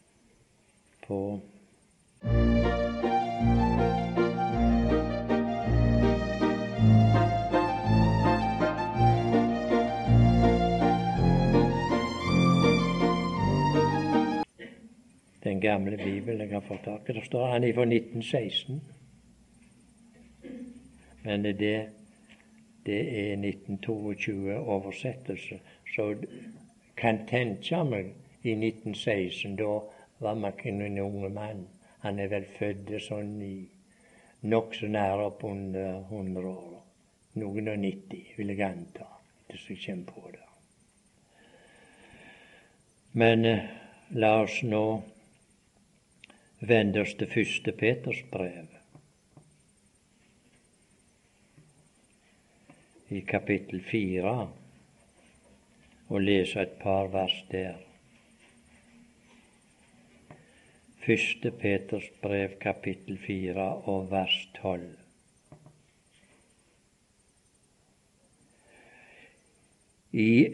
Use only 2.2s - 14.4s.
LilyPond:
<<
  \new Staff \with { instrumentName = "Violin section" } { \time 3/4 \key bes \major \tempo 4 = 161 d''2 g''8 f''8 | g''8 a''8 g''8 f''8 d''8 g''8 | f''8 ees''4 d''8 ees''8 f''8 | ees''2. |
f''2 a''8 g''8 | a''8 bes''8 a''8 g''8 ees''8 a''8 | g''8 f''4 ees''8 f''8 g''8 | f''2 g''4 |
\key bes \mixolydian aes''4. bes''8 c'''4 | d'''4. c'''4. | bes''4. aes''8 g''8 aes''8 | }
  \new Staff \with { instrumentName = "Violin section" } { \time 3/4 \key bes \major r4 <f' bes'>4 <f' bes'>4 | r4 <f' bes'>4 <f' bes'>4 | r4 <g' bes'>4 <g' bes'>4 | r4 <g' bes'>4 <g' bes'>4 |
r4 <f' c''>4 <f' c''>4 | r4 <f' c''>4 <f' c''>4 | r4 <f' bes'>4 <f' bes'>4 | r4 <f' bes'>4 <f' bes'>4 |
\key bes \mixolydian r4 <f' bes'>4 <f' bes'>4 | r4 <f' bes'>4 <f' bes'>4 | r4 <ees' bes'>4 <ees' bes'>4 | }
  \new Staff \with { instrumentName = "Harp" } { \time 3/4 \key bes \major bes,8 bes8 f'8 f''8 f'8 bes8 | bes,8 f8 f'8 f''8 f'8 bes8 | bes,8 bes8 g'8 ees''8 g'8 bes8 | bes,8 g8 g'8 ees''8 g'8 bes8 |
a,8 c'8 f'8 ees''8 f'8 c'8 | a,8 a8 f'8 ees''8 f'8 c'8 | bes,8 bes8 f'8 d''8 f'8 bes8 | bes,8 f8 f'8 d''8 f'8 bes8 |
\key bes \mixolydian f,8 bes8 f'8 d''8 f'8 bes8 | f,8 f4 d''8 f'8 bes8 | g,8 bes8 ees'8 ees''8 ees'8 bes8 | }
  \new Staff \with { instrumentName = "Viola section" } { \time 3/4 \key bes \major r4 <bes f'>4 <bes f'>4 | r4 <bes f'>4 <bes f'>4 | r4 <bes ees'>4 <bes ees'>4 | r4 <bes ees'>4 <bes ees'>4 |
r4 <f ees'>4 <f ees'>4 | r4 <f ees'>4 <f ees'>4 | r4 <bes d'>4 <bes d'>4 | r4 <bes d'>4 <bes d'>4 |
\key bes \mixolydian r4 <bes d'>4 <bes d'>4 | r4 <bes d'>4 <bes d'>4 | r4 <bes ees'>4 <bes ees'>4 | }
  \new Staff \with { instrumentName = "Cello section" } { \clef bass \time 3/4 \key bes \major bes,4 r2 | bes,4 r2 | bes,4 r2 | bes,4 r2 |
a,4 r2 | a,4 r2 | bes,4 r2 | bes,4 r2 |
\key bes \mixolydian f,4 r2 | f,4 r2 | g,4 r2 | }
  \new Staff \with { instrumentName = "Double bass section" } { \clef bass \time 3/4 \key bes \major bes,,4 r2 | bes,,4 r2 | bes,,4 r2 | bes,,4 r2 |
a,,4 r2 | a,,4 r2 | bes,,4 r2 | bes,,4 r2 |
\key bes \mixolydian f,,4 r2 | f,,4 r2 | g,,4 r2 | }
>>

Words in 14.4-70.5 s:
den gamle Bibelen jeg har fått tak i. Det står han fra 1916. Men det, det er 1922 oversettelse. Så kan tenke meg i 1916, da var Makken en unge mann. Han er vel født sånn i nokså nær oppunder 100 år. Noen og 90, vil jeg anta, som jeg kommer på det. Men eh, la oss nå vende oss til første Peters brev. I kapittel fire, og lese et par vers der. Første Peters brev, kapittel fire og vers tolv. I